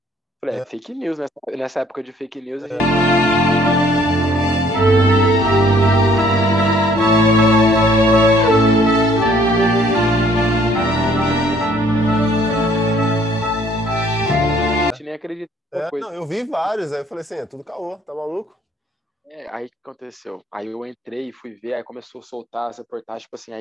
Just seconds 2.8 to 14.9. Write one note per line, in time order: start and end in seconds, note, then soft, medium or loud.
2.80 3.23 F1 medium
2.80 3.23 F2 medium
2.80 3.69 A3 medium
2.80 4.56 A3 medium
2.80 4.56 D4 medium
2.80 3.67 F4 medium
2.80 2.94 D5 soft
2.80 4.57 D5 soft
2.80 2.94 F5 soft
2.80 2.94 A5 soft
2.80 4.49 A5 soft
2.95 3.67 D5 soft
2.95 3.66 F5 soft
2.95 3.67 A5 soft
3.31 3.95 F1 medium
3.31 3.95 F2 medium
3.67 4.03 F3 medium
3.67 4.03 D4 medium
3.67 4.37 D5 soft
3.67 4.36 F5 soft
3.67 4.37 A5 soft
4.03 4.65 F1 medium
4.03 4.66 F2 medium
4.38 4.73 D5 medium
4.38 4.73 F5 medium
4.38 4.73 A5 soft
4.73 5.36 G1 medium
4.73 5.37 G2 medium
4.73 6.94 A#3 medium
4.73 5.46 C4 medium
4.73 9.17 E4 medium
4.73 5.40 A4 medium
4.73 4.90 E5 medium
4.73 4.82 A#5 medium
5.08 5.79 E5 soft
5.08 5.26 E5 medium
5.08 5.17 A#5 soft
5.08 5.80 A#5 medium
5.44 6.09 G1 medium
5.44 6.09 G2 medium
5.44 6.20 A#3 medium
5.44 6.18 G4 medium
5.44 5.61 E5 medium
5.44 5.53 A#5 medium
5.80 6.56 E5 soft
5.80 5.98 E5 soft
5.80 6.56 A#5 medium
5.80 5.89 A#5 medium
6.18 6.89 G1 medium
6.18 6.90 G2 medium
6.18 6.99 G3 medium
6.18 6.98 E4 medium
6.18 6.34 E5 medium
6.18 6.28 A#5 soft
6.57 6.96 E5 medium
6.57 6.75 E5 soft
6.57 6.98 A#5 soft
6.57 6.67 A#5 soft
6.97 7.66 A1 medium
6.97 7.66 A2 medium
6.97 10.71 A3 medium
6.97 7.73 E4 medium
6.97 7.72 C#5 medium
6.97 7.36 E5 medium
6.97 7.16 E5 medium
6.97 7.36 A5 soft
6.97 7.07 A5 medium
6.97 7.36 A5 soft
7.37 8.10 E5 soft
7.37 7.54 E5 medium
7.37 8.10 A5 soft
7.37 7.46 A5 medium
7.74 8.40 A1 medium
7.74 8.40 A2 medium
7.74 8.51 E4 medium
7.74 8.46 C#5 medium
7.74 7.92 E5 soft
7.74 7.83 A5 medium
8.12 8.84 E5 soft
8.12 8.29 E5 soft
8.12 8.83 A5 soft
8.12 8.20 A5 soft
8.12 8.83 A5 soft
8.48 9.13 A1 medium
8.48 9.13 A2 medium
8.48 9.21 C#4 medium
8.48 9.21 A4 medium
8.48 8.66 E5 soft
8.48 8.56 A5 soft
8.85 9.21 E5 medium
8.85 9.02 E5 soft
8.85 8.93 A5 soft
8.85 9.20 A5 soft
8.85 9.21 A5 soft
9.20 9.87 A#1 medium
9.20 9.86 A#2 medium
9.20 9.97 A#3 medium
9.20 10.71 D4 medium
9.20 9.93 G4 medium
9.20 9.37 D5 soft
9.20 9.30 A5 soft
9.57 9.75 D5 soft
9.57 10.34 D5 soft
9.57 10.33 F5 soft
9.57 10.33 A5 soft
9.57 9.66 A5 soft
9.95 10.65 A#1 medium
9.95 10.66 A#2 medium
9.95 10.76 A3 medium
9.95 10.75 F4 medium
9.95 10.12 D5 soft
9.95 10.04 A5 soft
10.35 10.51 D5 soft
10.35 10.75 D5 soft
10.35 10.75 F5 soft
10.35 10.75 A5 soft
10.35 10.44 A5 soft
10.74 11.51 E1 medium
10.74 11.52 E2 medium
10.74 11.30 G3 medium
10.74 11.57 A#3 medium
10.74 11.59 D4 medium
10.74 11.57 G4 medium
10.74 10.91 E5 soft
10.74 11.17 E5 soft
10.74 10.85 G5 soft
10.74 11.18 G5 soft
10.74 11.16 A#5 soft
11.17 11.33 E5 soft
11.17 11.62 E5 soft
11.17 11.28 G5 soft
11.17 11.62 G5 soft
11.17 11.61 A#5 soft
11.60 12.42 A1 soft
11.60 12.42 A2 medium
11.60 12.53 F3 medium
11.60 13.90 A3 medium
11.60 12.50 D4 medium
11.60 13.90 A4 medium
11.60 11.76 E5 soft
11.60 11.71 A5 soft
12.06 12.97 E5 soft
12.06 12.24 E5 soft
12.06 12.16 A5 soft
12.06 12.96 A5 soft
12.06 12.97 A5 soft
12.51 13.32 A1 soft
12.51 13.32 A2 soft
12.51 13.42 E3 soft
12.51 13.42 C#4 medium
12.51 12.69 E5 soft
12.51 12.63 A5 soft
12.97 13.13 E5 soft
12.97 13.86 E5 soft
12.97 13.85 A5 soft
12.97 13.08 A5 soft
12.97 13.86 A5 soft
13.42 14.20 A1 soft
13.42 14.20 A2 soft
13.42 13.58 E5 soft
13.42 13.52 A5 soft
13.86 14.27 G4 medium
13.86 14.02 E5 soft
13.86 14.29 E5 medium
13.86 14.26 G5 soft
13.86 14.29 A5 soft
13.86 14.30 A5 soft
14.28 14.90 D2 medium
14.28 14.90 D3 medium
14.28 14.90 A3 medium
14.28 14.90 D4 medium
14.28 14.90 F4 medium
14.28 14.90 A4 medium
14.28 14.90 F5 medium
14.28 14.90 A5 medium